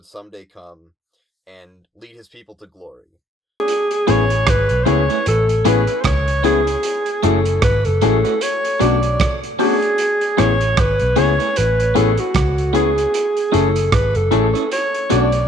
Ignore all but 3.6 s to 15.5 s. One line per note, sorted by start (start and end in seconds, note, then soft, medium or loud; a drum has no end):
3.60 4.11 G#4 loud
3.68 closed hi-hat medium
3.91 closed hi-hat soft
4.07 4.44 A1 loud
4.07 4.22 A3 medium
4.07 4.22 B3 medium
4.07 4.22 C#4 medium
4.07 4.23 E4 medium
4.07 4.22 E4 medium
4.07 4.23 G#4 loud
4.07 4.22 G#4 loud
4.07 4.23 C#5 medium
4.07 4.51 C#5 loud
4.07 closed hi-hat medium
4.30 closed hi-hat medium
4.47 4.68 G#1 loud
4.47 4.85 B4 loud
4.47 kick loud
4.47 cross-stick loud
4.47 closed hi-hat loud
4.69 4.86 B1 medium
4.69 closed hi-hat medium
4.83 5.00 A3 medium
4.83 5.01 B3 medium
4.83 5.01 C#4 medium
4.83 5.01 E4 medium
4.83 5.01 G#4 loud
4.83 4.90 C5 medium
4.83 5.01 C#5 medium
4.83 closed hi-hat medium
4.88 5.07 C#2 medium
4.88 5.27 C#5 loud
5.09 5.18 A3 medium
5.09 5.18 E4 medium
5.09 5.18 G#4 medium
5.09 5.17 C#5 medium
5.09 closed hi-hat soft
5.26 5.62 A1 loud
5.26 5.69 A4 loud
5.26 closed hi-hat loud
5.49 closed hi-hat medium
5.65 5.86 A1 medium
5.65 5.79 A3 medium
5.65 5.80 B3 loud
5.65 5.80 C#4 medium
5.65 5.80 E4 medium
5.65 5.80 G#4 loud
5.65 6.02 B4 medium
5.65 5.80 C#5 medium
5.65 closed hi-hat loud
5.87 closed hi-hat medium
6.01 6.07 C5 medium
6.01 kick loud
6.01 closed hi-hat medium
6.05 6.75 C#2 medium
6.05 6.45 C#5 loud
6.05 cross-stick loud
6.28 closed hi-hat medium
6.43 6.58 A3 loud
6.43 6.59 B3 medium
6.43 6.59 C#4 medium
6.43 6.59 E4 medium
6.43 6.59 E4 loud
6.43 6.59 G#4 medium
6.43 6.59 G#4 loud
6.43 7.26 G#4 loud
6.43 6.59 C#5 loud
6.43 closed hi-hat medium
6.66 muted clean electric guitar stroke medium
6.66 closed hi-hat medium
6.83 closed hi-hat medium
7.06 closed hi-hat medium
7.23 7.59 F#1 loud
7.23 7.37 A3 loud
7.23 7.38 A3 medium
7.23 7.38 C#4 medium
7.23 7.37 E4 loud
7.23 7.38 E4 medium
7.23 7.37 F#4 loud
7.23 7.38 G#4 loud
7.23 7.63 A4 medium
7.23 7.38 C#5 medium
7.23 closed hi-hat medium
7.45 closed hi-hat medium
7.62 7.83 G#1 medium
7.62 7.87 B4 loud
7.62 kick loud
7.62 cross-stick loud
7.62 closed hi-hat medium
7.85 8.01 F#1 medium
7.85 8.43 A4 loud
7.85 closed hi-hat soft
8.01 8.22 A1 medium
8.01 8.16 A3 medium
8.01 8.17 A3 medium
8.01 8.17 C#4 medium
8.01 8.16 E4 medium
8.01 8.17 E4 medium
8.01 8.16 F#4 medium
8.01 8.17 G#4 loud
8.01 8.17 C#5 loud
8.01 closed hi-hat medium
8.24 8.33 A3 soft
8.24 8.33 E4 medium
8.24 8.33 F#4 medium
8.24 8.33 C#5 medium
8.24 closed hi-hat soft
8.41 8.83 C#5 loud
8.41 closed hi-hat loud
8.65 closed hi-hat medium
8.79 9.16 B1 medium
8.79 8.95 A3 medium
8.79 8.94 B3 medium
8.79 8.95 C#4 medium
8.79 8.95 D4 medium
8.79 8.95 F#4 loud
8.79 8.95 F#4 medium
8.79 8.95 A4 medium
8.79 9.35 D5 loud
8.79 8.95 D5 medium
8.79 closed hi-hat medium
9.03 closed hi-hat medium
9.20 kick loud
9.20 cross-stick loud
9.20 closed hi-hat medium
9.43 closed hi-hat medium
9.59 9.74 A3 medium
9.59 9.73 B3 medium
9.59 9.74 C#4 medium
9.59 9.74 D4 medium
9.59 9.73 F#4 medium
9.59 9.74 F#4 loud
9.59 10.41 G#4 loud
9.59 9.74 A4 loud
9.59 9.74 D5 loud
9.59 open hi-hat medium
9.82 closed hi-hat medium
9.98 closed hi-hat medium
10.21 closed hi-hat medium
10.37 10.74 A1 loud
10.37 10.52 A3 medium
10.37 10.52 B3 medium
10.37 10.53 C#4 medium
10.37 10.52 E4 medium
10.37 10.53 E4 medium
10.37 10.53 G#4 medium
10.37 10.52 G#4 medium
10.37 10.52 C#5 medium
10.37 10.81 C#5 loud
10.37 cross-stick medium
10.37 closed hi-hat medium
10.61 closed hi-hat medium
10.77 10.98 G#1 loud
10.77 11.20 B4 loud
10.77 kick loud
10.77 cross-stick loud
10.77 closed hi-hat medium
10.99 11.16 B1 loud
10.99 closed hi-hat soft
11.16 11.37 C#2 medium
11.16 11.30 A3 loud
11.16 11.31 B3 loud
11.16 11.31 C#4 medium
11.16 11.31 E4 medium
11.16 11.31 G#4 loud
11.16 11.31 G#4 medium
11.16 11.31 C#5 loud
11.16 11.59 C#5 loud
11.16 closed hi-hat medium
11.39 11.48 A3 soft
11.39 11.48 E4 medium
11.39 11.48 G#4 medium
11.39 11.47 C#5 medium
11.39 closed hi-hat soft
11.56 11.92 A1 loud
11.56 11.98 B4 loud
11.56 closed hi-hat medium
11.80 closed hi-hat medium
11.95 12.17 A1 loud
11.95 12.09 A3 medium
11.95 12.10 B3 loud
11.95 12.10 C#4 medium
11.95 12.10 E4 medium
11.95 12.09 E4 medium
11.95 12.10 G#4 loud
11.95 12.10 G#4 medium
11.95 12.21 A4 medium
11.95 12.10 C#5 medium
11.95 closed hi-hat medium
12.17 12.75 F#4 medium
12.17 closed hi-hat medium
12.34 13.05 C#2 medium
12.34 kick loud
12.34 cross-stick loud
12.34 closed hi-hat medium
12.58 closed hi-hat soft
12.73 12.88 A3 medium
12.73 12.88 B3 medium
12.73 12.89 C#4 medium
12.73 12.88 E4 loud
12.73 12.89 E4 medium
12.73 12.89 G#4 loud
12.73 12.88 G#4 medium
12.73 13.56 G#4 loud
12.73 12.89 C#5 loud
12.73 closed hi-hat medium
12.96 muted clean electric guitar stroke medium
12.96 closed hi-hat medium
13.14 closed hi-hat loud
13.37 closed hi-hat medium
13.52 13.89 F#1 medium
13.52 13.67 A3 medium
13.52 13.66 C#4 medium
13.52 13.67 C#4 medium
13.52 13.67 E4 medium
13.52 13.67 E4 loud
13.52 13.68 G#4 loud
13.52 13.67 A4 loud
13.52 13.95 A4 medium
13.52 13.67 C#5 loud
13.52 closed hi-hat medium
13.76 closed hi-hat medium
13.92 14.13 G#1 medium
13.92 14.18 B4 loud
13.92 kick loud
13.92 cross-stick loud
13.92 closed hi-hat medium
14.15 14.30 F#1 medium
14.15 14.72 A4 medium
14.15 closed hi-hat soft
14.31 14.52 A1 medium
14.31 14.46 A3 loud
14.31 14.46 C#4 medium
14.31 14.46 E4 medium
14.31 14.46 G#4 loud
14.31 14.46 A4 medium
14.31 14.46 C#5 medium
14.31 closed hi-hat medium
14.54 14.63 C#4 medium
14.54 14.63 E4 medium
14.54 14.63 A4 medium
14.54 14.62 C#5 medium
14.54 closed hi-hat soft
14.72 15.08 C#5 loud
14.72 closed hi-hat loud
14.94 closed hi-hat medium
15.10 15.46 B1 loud
15.10 15.25 A3 medium
15.10 15.24 B3 medium
15.10 15.25 C#4 medium
15.10 15.25 D4 medium
15.10 15.25 F#4 loud
15.10 15.25 F#4 medium
15.10 15.25 A4 medium
15.10 15.48 D5 medium
15.10 15.25 D5 loud
15.10 closed hi-hat medium
15.32 closed hi-hat medium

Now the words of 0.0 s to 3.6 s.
someday come and lead his people to glory.